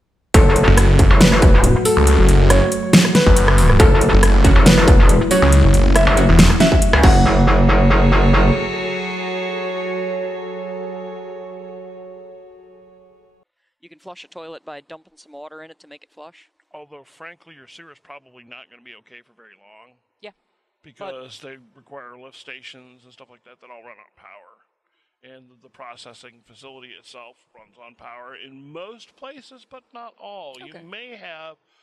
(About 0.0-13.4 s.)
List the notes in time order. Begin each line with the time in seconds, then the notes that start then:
0.34 F#1 F#3 A3 F#4 A4, kick, closed hi-hat
0.56 closed hi-hat
0.68 F#1
0.78 cross-stick, closed hi-hat
0.99 kick, closed hi-hat
1.11 F#1
1.21 B4, snare, closed hi-hat
1.32 cross-stick
1.42 kick, closed hi-hat
1.64 closed hi-hat
1.85 A4, open hi-hat
1.97 C#2
2.07 closed hi-hat
2.19 F#1
2.29 closed hi-hat
2.50 C#5, cross-stick, closed hi-hat
2.72 closed hi-hat
2.93 snare, closed hi-hat
3.05 cross-stick
3.15 B4, snare, closed hi-hat
3.27 F#1, kick
3.37 closed hi-hat
3.48 cross-stick
3.58 open hi-hat
3.70 cross-stick
3.80 F#1 E4 A4, kick, closed hi-hat
4.01 closed hi-hat
4.13 F#1
4.23 cross-stick, closed hi-hat
4.44 F#3 C#4 F#4, kick, closed hi-hat
4.56 F#1
4.66 B4, snare, closed hi-hat
4.78 cross-stick
4.88 kick, closed hi-hat
5.01 F1
5.09 closed hi-hat
5.31 F#3 C#4 F#4 C#5, open hi-hat
5.42 C#2
5.52 closed hi-hat
5.64 F#1
5.74 closed hi-hat
5.96 E5, cross-stick, closed hi-hat
6.07 F#1
6.17 F#3 C#4 F#4, closed hi-hat
6.29 E1
6.39 snare, closed hi-hat
6.50 cross-stick
6.60 F#3 C#4 F#4 E5, snare, closed hi-hat
6.72 kick
6.82 closed hi-hat
6.93 C#2, cross-stick
7.03 F#1 F#3 C#4 F#4 G#4 A4 C#5 F#5, kick, crash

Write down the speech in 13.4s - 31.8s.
You can flush a toilet by dumping some water in it to make it flush. Although, frankly, your sewer is probably not going to be okay for very long Yeah. because they require lift stations and stuff like that that all run on power. And the processing facility itself runs on power in most places, but not all. Okay. You may have